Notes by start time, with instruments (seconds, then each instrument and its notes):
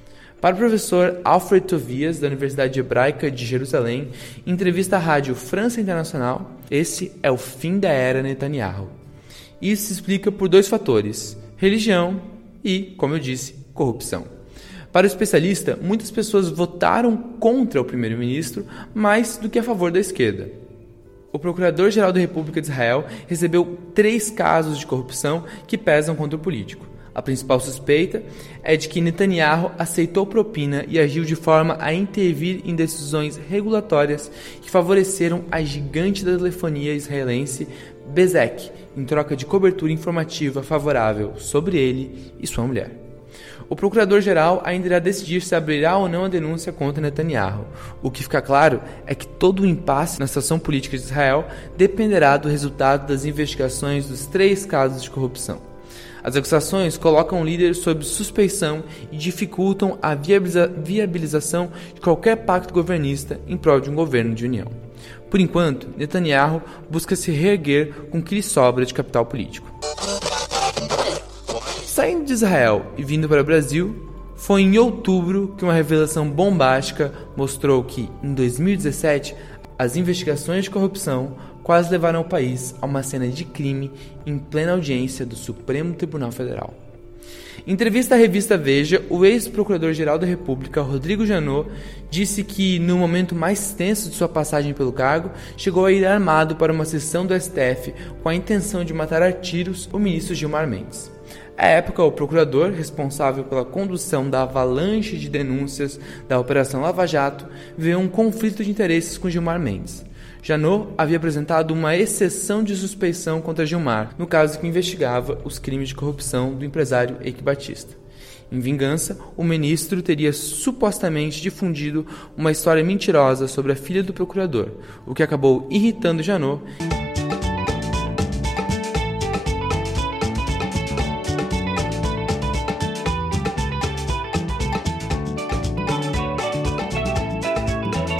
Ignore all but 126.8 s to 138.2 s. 126.80 closed hi-hat
126.91 fingered electric bass D2, steel-string acoustic guitar D3 D4, clean electric guitar A4, kick, cross-stick, closed hi-hat, low conga, low agogo, shekere
127.16 fingered electric bass D3, steel-string acoustic guitar F#4, clean electric guitar F#4, closed hi-hat, shekere
127.30 cross-stick, closed hi-hat, high conga, low agogo
127.42 fingered electric bass F#2, steel-string acoustic guitar F#3, clean electric guitar A4, kick, closed hi-hat, shekere
127.58 clean electric guitar B4
127.67 fingered electric bass A1, steel-string acoustic guitar D4, clean electric guitar A4, cross-stick, closed hi-hat, low conga, low agogo, shekere
127.82 closed hi-hat
127.93 steel-string acoustic guitar A2 A3, clean electric guitar B4, kick, closed hi-hat, shekere
128.07 muted clean electric guitar stroke
128.18 fingered electric bass C#2, steel-string acoustic guitar D4, cross-stick, closed hi-hat, high conga, low agogo, shekere
128.32 kick, closed hi-hat, shekere
128.43 steel-string acoustic guitar F#3, clean electric guitar A4, kick, closed hi-hat, shekere
128.57 cross-stick, high conga, low agogo
128.69 steel-string acoustic guitar A3, clean electric guitar A4, closed hi-hat, high conga, low conga, shekere
128.83 closed hi-hat
128.94 fingered electric bass A1, clean electric guitar A4, muted steel-string acoustic guitar stroke, kick, cross-stick, closed hi-hat, low conga, low agogo, shekere
129.21 fingered electric bass F#1, clean electric guitar G4, steel-string acoustic guitar A4, closed hi-hat, shekere
129.33 cross-stick, closed hi-hat, high conga, low agogo
129.46 fingered electric bass F#1, steel-string acoustic guitar E3, clean electric guitar A4, kick, closed hi-hat, shekere
129.61 clean electric guitar B4
129.70 fingered electric bass F#1, steel-string acoustic guitar E4, clean electric guitar A4, cross-stick, closed hi-hat, low conga, low agogo, shekere
129.85 closed hi-hat
129.95 steel-string acoustic guitar A2 C#4, clean electric guitar B4, kick, closed hi-hat, shekere
130.12 clean electric guitar A4
130.21 fingered electric bass A2, steel-string acoustic guitar E4, cross-stick, closed hi-hat, high conga, low agogo, shekere
130.35 clean electric guitar B4, kick, closed hi-hat, shekere
130.47 fingered electric bass F#1, steel-string acoustic guitar E3, clean electric guitar A4, kick, closed hi-hat, shekere
130.60 cross-stick, high conga, low agogo
130.71 steel-string acoustic guitar C#4, closed hi-hat, high conga, low conga, shekere
130.76 fingered electric bass A1, clean electric guitar A4
130.87 fingered electric bass C#2, closed hi-hat
130.97 fingered electric bass D2, steel-string acoustic guitar D3 F#3 A3, clean electric guitar A4, kick, cross-stick, closed hi-hat, low conga, low agogo, shekere
131.02 steel-string acoustic guitar D4 F#4
131.24 steel-string acoustic guitar F#4, clean electric guitar F#4, closed hi-hat, shekere
131.29 fingered electric bass D3
131.39 cross-stick, closed hi-hat, high conga, low agogo
131.50 fingered electric bass F#2, steel-string acoustic guitar F#3, clean electric guitar A4, kick, closed hi-hat, shekere
131.67 clean electric guitar B4
131.76 fingered electric bass A1, steel-string acoustic guitar D4, clean electric guitar A4, cross-stick, closed hi-hat, low conga, low agogo, shekere
131.92 closed hi-hat
132.03 steel-string acoustic guitar A2 A3, clean electric guitar B4, kick, closed hi-hat, shekere
132.17 clean electric guitar A4
132.28 fingered electric bass C#2, steel-string acoustic guitar D4, cross-stick, closed hi-hat, high conga, low agogo, shekere
132.42 clean electric guitar B4, kick, closed hi-hat, shekere
132.53 steel-string acoustic guitar F#3, clean electric guitar A4, kick, closed hi-hat, shekere
132.68 cross-stick, high conga, low agogo
132.80 steel-string acoustic guitar A3, clean electric guitar A4, closed hi-hat, high conga, low conga, shekere
132.95 closed hi-hat
133.04 fingered electric bass E2, steel-string acoustic guitar E3 G4, clean electric guitar B4, kick, cross-stick, closed hi-hat, low conga, low agogo, shekere
133.31 fingered electric bass C#2, clean electric guitar G4, steel-string acoustic guitar G4, closed hi-hat, high conga, low conga, shekere
133.45 cross-stick, closed hi-hat, high conga, low agogo
133.56 fingered electric bass C#2, steel-string acoustic guitar B3, clean electric guitar A4, kick, closed hi-hat, shekere
133.72 clean electric guitar B4
133.81 fingered electric bass C#2, steel-string acoustic guitar G4, clean electric guitar A4, cross-stick, closed hi-hat, low conga, low agogo, shekere
133.97 closed hi-hat, shekere
134.08 steel-string acoustic guitar B2 E4, clean electric guitar B4, kick, closed hi-hat, shekere
134.24 clean electric guitar A4
134.33 fingered electric bass E3, steel-string acoustic guitar G4, cross-stick, closed hi-hat, high conga, low agogo, shekere
134.48 clean electric guitar B4, kick, closed hi-hat
134.59 fingered electric bass C#2, steel-string acoustic guitar B3, clean electric guitar A4, kick, closed hi-hat, shekere
134.72 cross-stick, high conga, low agogo
134.84 fingered electric bass E2, steel-string acoustic guitar E4, clean electric guitar A4, closed hi-hat, high conga, low conga, shekere
135.00 fingered electric bass A1, closed hi-hat, shekere
135.10 fingered electric bass D2, steel-string acoustic guitar D3 A3 F#4, muted clean electric guitar stroke, muted steel-string acoustic guitar stroke, kick, cross-stick, closed hi-hat, low agogo, shekere
135.26 high conga, shekere
135.36 steel-string acoustic guitar D4, clean electric guitar D5, closed hi-hat
135.49 fingered electric bass A1, kick, cross-stick, closed hi-hat, low agogo, shekere
135.63 kick, closed hi-hat, shekere
135.77 clean electric guitar B4, high conga
135.87 fingered electric bass D3, steel-string acoustic guitar F#3, clean electric guitar C#4 A4, cross-stick, closed hi-hat, low conga, low agogo, shekere
136.01 clean electric guitar A4, closed hi-hat
136.13 fingered electric bass D2, steel-string acoustic guitar A3, clean electric guitar F#4 B4, kick, closed hi-hat, shekere
136.19 clean electric guitar C#5
136.38 steel-string acoustic guitar A2 F#4, clean electric guitar F#4 A4, cross-stick, closed hi-hat, low agogo, shekere
136.43 clean electric guitar D5
136.52 fingered electric bass D3, closed hi-hat
136.65 steel-string acoustic guitar A3, clean electric guitar B4, kick, closed hi-hat, shekere
136.78 clean electric guitar A4, cross-stick, high conga, low agogo, shekere
136.91 fingered electric bass B1, steel-string acoustic guitar F#4, closed hi-hat, low conga, shekere
136.95 clean electric guitar A4 E5
137.05 clean electric guitar G4, closed hi-hat, high conga
137.16 fingered electric bass A1, steel-string acoustic guitar A2 C#4 E4, clean electric guitar A4, kick, cross-stick, closed hi-hat, low agogo, shekere
137.21 steel-string acoustic guitar A4
137.30 high conga, shekere
137.42 steel-string acoustic guitar E4, clean electric guitar G4 B4 E5, closed hi-hat, shekere
137.55 fingered electric bass A2, kick, cross-stick, closed hi-hat, low agogo, shekere
137.67 clean electric guitar C#5, kick, closed hi-hat, shekere
137.83 clean electric guitar B4, high conga
137.93 fingered electric bass E2, steel-string acoustic guitar E3, clean electric guitar E4 C#5, cross-stick, closed hi-hat, low conga, low agogo, shekere
138.07 clean electric guitar E4 A4 C#5, closed hi-hat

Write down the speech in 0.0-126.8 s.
Para o professor Alfred Tovias, da Universidade Hebraica de Jerusalém, em entrevista à rádio França Internacional, esse é o fim da era Netanyahu. Isso se explica por dois fatores: religião e, como eu disse, corrupção. Para o especialista, muitas pessoas votaram contra o primeiro-ministro mais do que a favor da esquerda. O Procurador-Geral da República de Israel recebeu três casos de corrupção que pesam contra o político. A principal suspeita é de que Netanyahu aceitou propina e agiu de forma a intervir em decisões regulatórias que favoreceram a gigante da telefonia israelense Bezek, em troca de cobertura informativa favorável sobre ele e sua mulher. O procurador-geral ainda irá decidir se abrirá ou não a denúncia contra Netanyahu. O que fica claro é que todo o impasse na situação política de Israel dependerá do resultado das investigações dos três casos de corrupção. As acusações colocam o líder sob suspeição e dificultam a viabiliza viabilização de qualquer pacto governista em prol de um governo de união. Por enquanto, Netanyahu busca se reerguer com o que lhe sobra de capital político. Saindo de Israel e vindo para o Brasil, foi em outubro que uma revelação bombástica mostrou que, em 2017, as investigações de corrupção quase levaram o país a uma cena de crime em plena audiência do Supremo Tribunal Federal. Em entrevista à revista Veja, o ex-procurador-geral da República, Rodrigo Janot, disse que, no momento mais tenso de sua passagem pelo cargo, chegou a ir armado para uma sessão do STF com a intenção de matar a tiros o ministro Gilmar Mendes. À época, o procurador responsável pela condução da avalanche de denúncias da Operação Lava Jato vê um conflito de interesses com Gilmar Mendes. Janot havia apresentado uma exceção de suspeição contra Gilmar, no caso que investigava os crimes de corrupção do empresário Eike Batista. Em vingança, o ministro teria supostamente difundido uma história mentirosa sobre a filha do procurador, o que acabou irritando Janot,